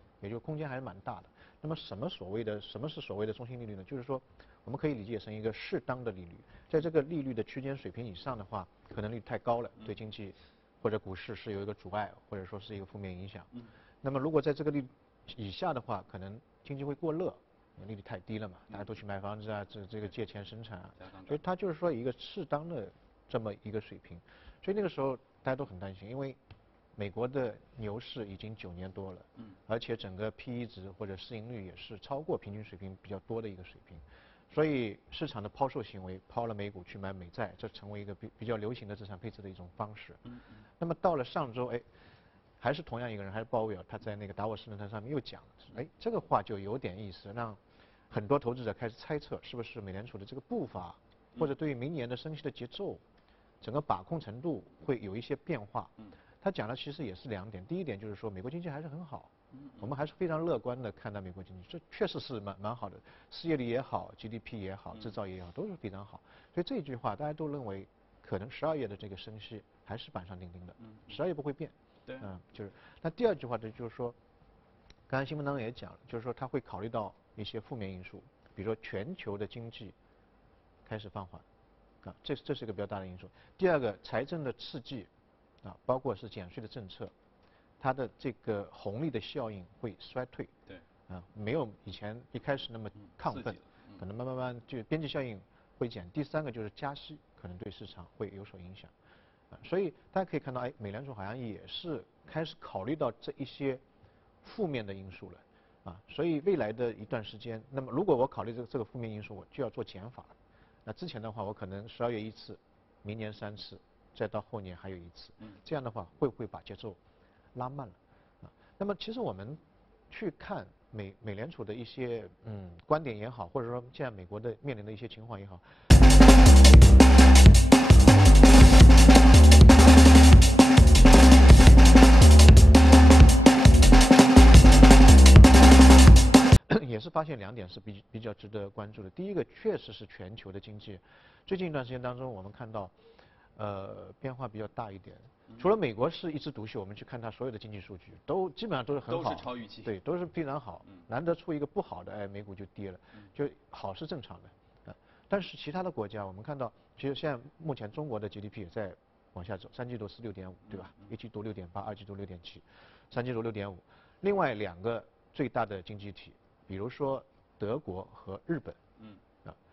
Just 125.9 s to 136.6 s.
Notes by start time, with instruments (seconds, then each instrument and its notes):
125.91 808-style bass G1, kick, closed hi-hat
126.02 snare
126.10 closed hi-hat
126.20 snare
126.28 snare, closed hi-hat
126.37 snare
126.46 808-style bass C2, closed hi-hat
126.56 closed hi-hat
126.64 closed hi-hat
126.74 kick
126.82 kick, closed hi-hat
127.00 snare, closed hi-hat
127.10 snare
127.18 snare, closed hi-hat
127.35 closed hi-hat
127.46 kick
127.54 closed hi-hat
127.72 snare, closed hi-hat
127.82 snare
127.90 808-style bass C2, kick, closed hi-hat
127.99 closed hi-hat
128.07 808-style bass G2, snare, closed hi-hat
128.17 snare
128.25 808-style bass G1, closed hi-hat
128.35 closed hi-hat
128.43 snare, closed hi-hat
128.48 snare, closed hi-hat
128.53 snare, closed hi-hat
128.58 808-style bass G1, kick, snare, closed hi-hat
128.62 open hi-hat
128.72 snare
128.80 808-style bass A1, kick, closed hi-hat
128.89 snare
128.97 closed hi-hat
129.08 snare
129.15 snare, closed hi-hat
129.25 snare
129.33 808-style bass D2, closed hi-hat
129.43 closed hi-hat
129.51 closed hi-hat
129.61 kick
129.69 snare, closed hi-hat
129.79 snare, closed hi-hat
129.87 snare, closed hi-hat
129.97 snare, closed hi-hat
130.05 snare, closed hi-hat
130.15 snare, closed hi-hat
130.23 closed hi-hat
130.33 kick
130.42 closed hi-hat
130.59 snare, closed hi-hat
130.69 snare
130.77 808-style bass D2, kick, closed hi-hat
130.87 closed hi-hat
130.95 808-style bass E1, closed hi-hat
131.05 snare
131.13 808-style bass C2, snare, closed hi-hat
131.18 snare, closed hi-hat
131.22 snare, closed hi-hat
131.31 snare, closed hi-hat
131.41 snare
131.48 808-style bass E1, kick, open hi-hat
131.59 snare
131.67 808-style bass A1, kick, closed hi-hat
131.77 snare
131.85 closed hi-hat
131.95 snare
132.02 snare, closed hi-hat
132.12 snare
132.21 808-style bass D2, closed hi-hat
132.31 closed hi-hat
132.39 closed hi-hat
132.49 kick
132.57 kick, closed hi-hat
132.75 snare, closed hi-hat
132.84 snare
132.92 snare, closed hi-hat
133.10 snare, closed hi-hat
133.20 kick
133.29 closed hi-hat
133.46 snare, closed hi-hat
133.57 snare
133.65 808-style bass D2, kick, closed hi-hat
133.74 closed hi-hat
133.82 808-style bass E1, closed hi-hat
133.92 snare
134.01 closed hi-hat
134.11 snare
134.19 snare, closed hi-hat
134.29 snare
134.36 808-style bass A1, snare, closed hi-hat
134.46 snare
134.54 808-style bass G1, kick, closed hi-hat
134.64 snare
134.72 closed hi-hat
134.83 snare
134.91 snare, closed hi-hat
135.00 snare
135.08 808-style bass C2, closed hi-hat
135.18 closed hi-hat
135.26 closed hi-hat
135.36 kick
135.44 snare, closed hi-hat
135.54 snare, closed hi-hat
135.62 snare, closed hi-hat
135.71 snare, closed hi-hat
135.79 snare, closed hi-hat
135.90 snare, closed hi-hat
135.98 closed hi-hat
136.07 kick
136.16 closed hi-hat
136.34 snare, closed hi-hat
136.44 snare
136.52 808-style bass C2, kick, closed hi-hat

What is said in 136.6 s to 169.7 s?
也是发现两点是比比较值得关注的。第一个确实是全球的经济，最近一段时间当中我们看到。呃，变化比较大一点。除了美国是一枝独秀，我们去看它所有的经济数据，都基本上都是很好，都是超预期，对，都是非常好。难得出一个不好的，哎，美股就跌了，就好是正常的。但是其他的国家，我们看到，其实现在目前中国的 GDP 也在 往下走，三季度是六点五，对吧？一季度六点八，二季度六点七，三季度六点五。另外两个最大的经济体，比如说德国和日本，嗯，啊，